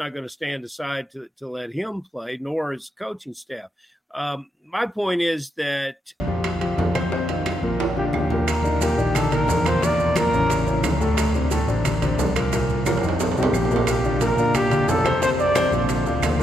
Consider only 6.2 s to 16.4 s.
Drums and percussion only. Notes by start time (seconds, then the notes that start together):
6.28 high conga
6.44 high bongo, high conga, high timbale, claves
6.61 high bongo, high conga, high timbale
6.78 high bongo, low bongo, high conga, low timbale
6.95 high bongo, high conga, high timbale, claves
7.12 high bongo, high conga
7.29 high bongo, high conga, high timbale
7.46 high bongo, high conga, high timbale, low timbale, claves
7.63 high conga
7.80 high bongo, high conga, high timbale
7.97 high bongo, high conga
8.13 high bongo, low bongo, high conga, low timbale, claves
8.30 high bongo, high conga, low timbale
8.48 high bongo, high conga, high timbale, claves, maracas
8.64 high conga, maracas
8.81 high bongo, high conga, high timbale, low timbale, maracas
8.98 high conga, maracas
9.15 high bongo, high conga, low conga, high timbale, claves, maracas
9.31 high bongo, high conga, low conga, high timbale, maracas
9.48 high bongo, low bongo, high conga, low timbale, maracas
9.65 high bongo, high conga, high timbale, claves, maracas
9.82 high bongo, high conga, high timbale, maracas
9.99 high conga, maracas
10.16 high bongo, high conga, high timbale, low timbale, claves, maracas
10.33 high conga, maracas
10.50 high bongo, high conga, high timbale, maracas
10.66 high bongo, high conga, maracas
10.83 high bongo, low bongo, high conga, high timbale, low timbale, claves, maracas
11.01 high bongo, maracas
11.17 high bongo, high conga, high timbale, claves, maracas
11.34 high conga, maracas
11.51 high bongo, high conga, high timbale, low timbale, maracas
11.68 high conga, maracas
11.85 high bongo, high conga, low conga, high timbale, claves, maracas
12.02 high bongo, high conga, low conga, high timbale, maracas
12.19 high bongo, low bongo, high conga, low timbale, maracas
12.36 high bongo, high conga, high timbale, claves, maracas
12.53 high bongo, high conga, high timbale, maracas
12.69 high conga, maracas
12.86 high bongo, high conga, high timbale, claves, maracas
12.97 high timbale
13.03 high conga, maracas
13.09 high timbale
13.20 high bongo, high conga, low timbale, maracas
13.32 low timbale
13.36 high bongo, high conga, maracas
13.43 low timbale
13.53 high bongo, low bongo, high conga, claves, maracas
13.65 low timbale
13.71 high bongo, maracas
13.76 low timbale
13.87 high bongo, high conga, high timbale, claves, maracas
14.04 high conga, maracas
14.21 high bongo, high conga, high timbale, low timbale, maracas
14.38 high conga, maracas
14.54 high bongo, high conga, low conga, high timbale, claves, maracas
14.71 high bongo, high conga, low conga, high timbale, maracas
14.88 high bongo, low bongo, high conga, low timbale, maracas
15.05 high bongo, high conga, high timbale, claves, maracas
15.22 high bongo, high conga, high timbale, maracas
15.39 high conga, maracas
15.55 high bongo, high conga, high timbale, low timbale, claves, maracas
15.72 high conga, maracas
15.89 high bongo, high conga, high timbale, maracas
16.06 high bongo, high conga, maracas
16.23 high bongo, low bongo, high conga, high timbale, low timbale, claves, maracas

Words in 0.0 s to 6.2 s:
not going to stand aside to, to let him play, nor is coaching staff. Um, my point is that